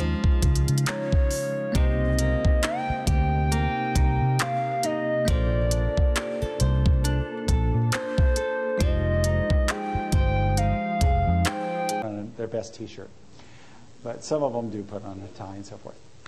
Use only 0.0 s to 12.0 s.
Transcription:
Already playing: D#2 C#3 G#3 C4 C#4 D#4 F4 D#5
0.00 F3
0.24 kick
0.42 C#2, kick, closed hi-hat
0.55 closed hi-hat
0.68 C#3, closed hi-hat
0.78 closed hi-hat
0.86 D#4 C#5, clap, closed hi-hat
1.12 kick
1.31 open hi-hat
1.72 C2 C3 A#3 C4 D#4 G4 D#5, kick, closed hi-hat
1.77 C5
2.19 A#3, closed hi-hat
2.45 muted fingered electric bass stroke, kick
2.63 D#4 G5, clap, closed hi-hat
2.89 muted fingered electric bass stroke
3.07 D2 G4 G5, kick, closed hi-hat
3.52 A#3, closed hi-hat
3.95 C2 D#4, kick, closed hi-hat
4.21 C3
4.39 G4 F5, clap, closed hi-hat
4.83 D#4 D#5, closed hi-hat
5.25 A#1 A#3 D4 F4 A4 C5 D5, kick, closed hi-hat
5.30 C5
5.71 D4, closed hi-hat
5.97 muted fingered electric bass stroke, kick
6.16 G4, clap, closed hi-hat
6.42 A4, muted fingered electric bass stroke
6.60 C2 C5, closed hi-hat
6.86 kick
7.04 D4, closed hi-hat
7.48 A#1 A4, kick, closed hi-hat
7.74 A#2
7.92 C5, clap, closed hi-hat
8.18 kick
8.36 A4, closed hi-hat
8.78 F1 F3 G#3 D#4 F4 G4 C5, kick, closed hi-hat
8.82 C5 D#5
9.24 D#4, closed hi-hat
9.50 muted fingered electric bass stroke, kick
9.68 G#4 G5, clap, closed hi-hat
9.94 muted fingered electric bass stroke
10.12 G1 C5 G5, kick, closed hi-hat
10.57 D#4 F5, closed hi-hat
11.01 F1 G#4, kick, closed hi-hat
11.27 F2
11.45 C5 G5, clap, closed hi-hat
11.89 G#4, closed hi-hat

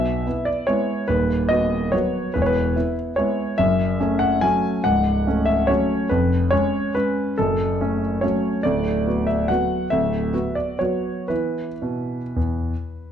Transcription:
Already playing: B1 B2 E5
0.27 B3 E4
0.45 D5
0.67 G#3 B3 E4 C#5
1.08 D#1 D#2 B4
1.49 B3 F#4 D#5
1.92 F#3 B3 F#4 C#5
2.34 E1 E2 B4
2.42 C#5
2.46 B4
2.76 B3 E4
3.16 G#3 B3 E4 C#5
3.58 F#1 F#2 E5
4.00 A3 C#4
4.19 F#5
4.41 F#3 A3 C#4 G#5
4.84 C#1 C#2 F#5
5.27 A3 C#4
5.45 E5
5.67 F#3 A3 C#4 C#5
6.09 F1 F2 B4
6.51 G#3 C#4 C#5
6.95 G#3 C#4 B4
7.38 F#1 F#2 A4
7.81 A3 C#4
8.21 F#3 A3 C#4 C#5
8.63 D1 D2 D5
9.07 B3 F#4
9.27 E5
9.48 F#3 B3 F#4 F#5
9.90 D1 D2 E5
10.33 B3 F#4
10.55 D5
10.79 F#3 B3 F#4 C#5
11.28 E3 B3 E4 B4
11.82 B2
12.36 E2

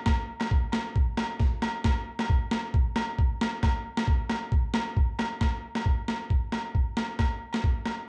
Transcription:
0.06 kick, snare, low agogo
0.40 snare, low agogo
0.51 kick
0.72 snare, low agogo
0.96 kick
1.17 snare, low agogo
1.40 kick, snare
1.62 snare, low agogo
1.84 kick, snare, low agogo
2.19 snare, low agogo
2.30 kick
2.51 snare, low agogo
2.74 kick
2.96 snare, low agogo
3.19 kick
3.41 snare, low agogo
3.63 kick, snare, low agogo
3.97 snare, low agogo
4.08 kick
4.29 snare, low agogo
4.52 kick
4.74 snare, low agogo
4.97 kick
5.19 snare, low agogo
5.41 kick, snare, low agogo
5.75 snare, low agogo
5.86 kick
6.08 snare, low agogo
6.30 kick
6.52 snare, low agogo
6.75 kick
6.97 snare, low agogo
7.19 kick, snare, low agogo
7.53 snare, low agogo
7.64 kick
7.86 snare, low agogo

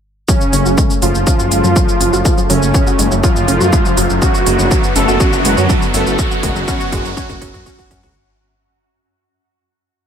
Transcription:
0.28 F#2 C#3 F#3 A3 C#4, kick, riser, shaker
0.41 shaker
0.53 F#1 C#4, open hi-hat, shaker
0.66 F#1 F#4, shaker
0.78 G#3, kick, shaker
0.90 F#3, shaker
1.02 F#1 F3 F#3 F4, open hi-hat, shaker
1.15 F#1, shaker
1.27 C#4, kick, shaker
1.39 F#1 F#4, shaker
1.51 F#1 G#3, open hi-hat, shaker
1.64 F#2 F#3, shaker
1.76 F#3, kick, shaker
1.89 shaker
2.00 F#1 C#4, open hi-hat, shaker
2.13 F#1 F#4, shaker
2.25 G#3, kick, shaker
2.38 F#3, shaker
2.50 F#1 C#3 F#3 C#4, open hi-hat, shaker
2.62 F#1, shaker
2.74 C#4, kick, shaker
2.87 F#4, shaker
2.99 F#1 G#3, open hi-hat, shaker
3.11 F#1 F#3, shaker
3.24 F3 F#3 F4, kick, shaker
3.36 F#1, shaker
3.48 F#1 C#4, open hi-hat, shaker
3.61 F#2 F#4, shaker
3.73 G#3, kick, shaker
3.85 F#3, shaker
3.97 F#1 F#3, open hi-hat, shaker
4.10 F#1, shaker
4.22 D3 F#3 B3 C#4 F#4, kick, shaker
4.34 F#4, shaker
4.46 F#1 G#3, open hi-hat, shaker
4.59 F#1 F#3, shaker
4.71 F#3, kick, shaker
4.84 shaker
4.96 F#1 A3 C#4 A4, open hi-hat, shaker
5.08 F#1 F#4, shaker
5.20 F#3 C#4 F#4, kick, shaker
5.33 F#1 F#4, shaker
5.45 F#1 G#3, open hi-hat, shaker
5.57 F#2 F#3, shaker
5.69 F#3, kick, shaker
5.82 shaker
5.94 F#1 A3 C#4 A4, open hi-hat, shaker
6.07 F#1 F#4, shaker
6.19 F#3 C#4 F#4, kick, shaker
6.31 F#4, shaker
6.43 F#1 G#3, kick, open hi-hat, shaker
6.56 F#1 F#3, shaker
6.68 F#3 C#4 F#4, kick, shaker
6.80 F#4, shaker
6.92 F#1 G#3, kick, open hi-hat, shaker
7.05 F#1 F#3, shaker
7.17 F#3 C#4 F#4, kick, shaker
7.29 F#1 F#4, kick, shaker
7.41 F#1 F#3 C#4 F#4, kick, open hi-hat, shaker
7.54 F#2 F#4, kick, shaker
7.66 F#3 C#4 F#4, kick, shaker
7.79 F#4, kick, shaker
7.91 F#2 F#3 C#4 F#4, kick, open hi-hat, shaker
8.03 C#2 F#4, kick, shaker

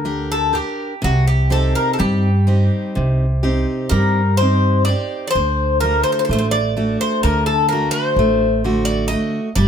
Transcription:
Already playing: D2 D3 A#4
0.05 D4 G4 A#4
0.32 A4
0.53 D4 G4 A#4
1.02 C2 C3 F#4
1.28 G4
1.50 C4 D#4 G4 A4
1.75 A#4
1.93 A4
1.99 G2 G3 G4
2.47 C4 D#4 G4
2.95 C2 C3
3.43 C4 D#4 G4
3.89 G2 G3 A#4
4.37 G4 C5
4.41 C4 D#4
4.85 C4 G4 D5
4.89 D#4
5.27 C5 D5
5.35 D2 D3
5.80 A3 D4 A#4
5.85 F#4
6.04 C5
6.12 C5
6.19 C5
6.25 C5
6.29 A1 A3 C5
6.39 C5
6.51 D5
6.77 A3 D4 F#4
7.01 C5
7.23 D2 D3 A#4
7.46 A4
7.69 A3 D4 A#4
7.73 F#4
7.91 C5
8.16 A1 A3
8.64 D3 A3 F#4
8.85 D5
9.08 A3 D#5
9.13 F#4
9.55 G1 G3 D5

